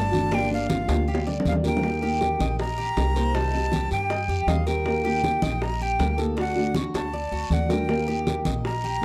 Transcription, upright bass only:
0.00 0.83 G1 medium
0.88 1.41 D2 medium
1.45 2.34 D#2 medium
2.39 2.93 A#1 medium
2.97 3.86 C2 medium
3.91 4.27 G2 medium
4.28 4.46 F2 medium
4.47 5.36 D#2 medium
5.42 5.95 A#1 medium
5.99 6.88 D2 medium
6.94 7.30 D2 medium
7.32 7.49 D2 medium
7.50 8.39 D#2 medium
8.45 8.98 A#1 medium

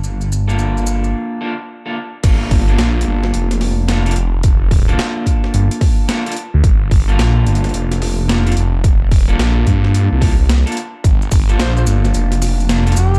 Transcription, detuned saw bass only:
0.00 1.14 G1 medium
2.24 2.77 G1 loud
2.79 3.05 A#1 loud
3.07 3.32 G1 loud
3.34 4.15 F1 loud
4.17 4.97 F1 loud
5.54 5.69 G1 loud
6.54 6.62 D2 loud
6.64 7.17 G1 loud
7.19 7.45 A#1 loud
7.46 7.72 G1 loud
7.74 8.55 F1 loud
8.57 9.14 F1 loud
9.14 9.38 E1 loud
9.39 9.65 A#1 loud
9.67 10.09 G2 loud
10.12 10.37 C2 medium
10.40 10.64 C2 loud
11.04 11.58 G1 loud
11.60 11.85 A#1 loud
11.87 12.13 G1 loud
12.15 12.96 F1 loud
12.97 13.19 F1 loud

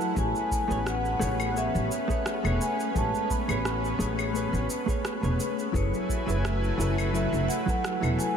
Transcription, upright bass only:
0.16 0.31 A1 loud
0.70 1.15 A1 medium
1.22 1.68 A1 medium
1.75 1.87 A1 medium
2.44 2.57 E1 medium
2.95 3.10 A1 loud
3.49 3.94 A1 medium
3.99 4.47 A1 medium
4.53 4.66 A1 medium
5.23 5.36 E1 medium
5.74 5.89 F#1 loud
6.27 6.73 F#1 medium
6.78 7.26 F#1 medium
7.33 7.45 F#1 loud
8.02 8.15 E1 loud

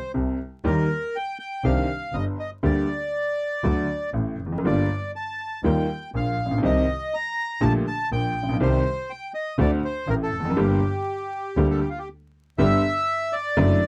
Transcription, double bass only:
0.15 0.36 C2 soft
0.64 0.85 D#2 medium
1.64 1.85 C2 medium
2.13 2.34 G1 soft
2.63 2.84 D2 medium
3.64 3.85 D2 medium
4.13 4.35 A1 soft
4.39 4.64 F1 soft
4.64 4.85 G1 medium
5.63 5.84 D#2 medium
6.14 6.34 A#1 soft
6.38 6.62 A#1 soft
6.62 6.83 C2 medium
7.61 7.82 A#1 medium
8.11 8.31 A#1 soft
8.35 8.59 A#1 soft
8.60 8.80 C2 medium
9.58 9.79 D2 medium
10.07 10.28 A1 soft
10.33 10.56 F1 soft
10.57 10.78 G1 medium
11.57 11.78 D2 medium
12.59 12.80 G1 medium
13.57 13.78 F#1 medium

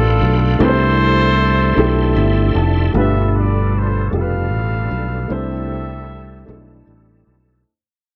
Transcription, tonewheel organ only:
0.00 2.92 A4 medium
0.00 0.59 F5 medium
0.00 0.57 G5 medium
0.00 0.59 B5 medium
0.61 2.93 D5 medium
0.61 2.93 E5 medium
0.61 2.93 C6 medium
2.95 5.28 B2 medium
2.95 7.62 G3 medium
2.95 5.28 D4 medium
2.95 5.28 F4 medium
2.95 7.61 A4 medium
5.31 7.64 C4 medium
5.31 7.64 D4 medium
5.31 7.64 E4 medium

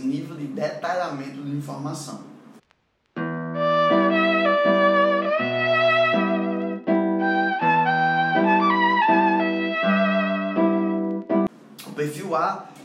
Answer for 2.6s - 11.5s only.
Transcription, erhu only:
3.56 4.09 D5 medium
4.13 4.46 E5 medium
4.45 5.23 D5 medium
5.25 6.68 E5 medium
7.22 7.58 G5 medium
7.61 7.84 A5 medium
7.86 8.43 G5 medium
8.46 8.61 A5 medium
8.62 8.71 D6 medium
8.70 9.03 B5 medium
9.02 9.41 A5 medium
9.40 10.88 E5 medium

